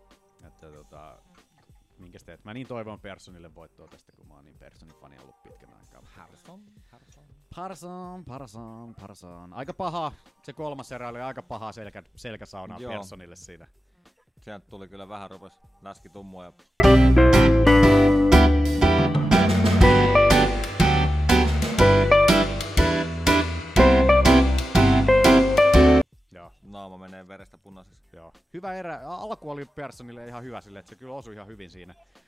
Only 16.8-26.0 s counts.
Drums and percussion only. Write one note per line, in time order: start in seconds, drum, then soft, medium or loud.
16.84 kick soft
16.84 open hi-hat soft
17.33 closed hi-hat medium
17.66 open hi-hat soft
17.83 kick soft
17.83 open hi-hat soft
18.32 closed hi-hat medium
18.65 open hi-hat soft
18.98 mid tom medium
19.14 mid tom medium
19.31 snare medium
19.48 snare medium
19.64 snare medium
19.81 kick medium
19.81 crash medium
20.30 kick soft
20.30 hi-hat pedal medium
20.30 ride medium
20.63 ride soft
20.80 kick soft
20.80 ride medium
21.29 kick soft
21.29 hi-hat pedal medium
21.29 ride medium
21.46 snare soft
21.62 snare soft
21.62 ride soft
21.78 kick soft
21.78 ride medium
22.28 kick soft
22.28 hi-hat pedal medium
22.28 ride medium
22.60 ride medium
22.77 kick soft
22.77 ride medium
23.27 kick soft
23.27 hi-hat pedal medium
23.27 ride medium
23.76 kick soft
23.76 ride medium
24.25 kick soft
24.25 hi-hat pedal medium
24.25 ride medium
24.58 ride soft
24.75 kick soft
24.75 ride medium
25.24 kick soft
25.24 hi-hat pedal medium
25.24 ride medium
25.57 ride soft
25.73 kick soft
25.73 ride medium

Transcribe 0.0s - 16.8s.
Että tota, minkäs teet? Mä niin toivon Personille voittoa tästä, kun mä oon niin Personin fani ollut pitkän aikaa. Harson, Harson. Parson, Parson, Parson. Aika paha. Se kolmas erä oli aika paha selkä, selkäsaunaa Joo. Personille siinä. Sieltä tuli kyllä vähän rupes läski tummua ja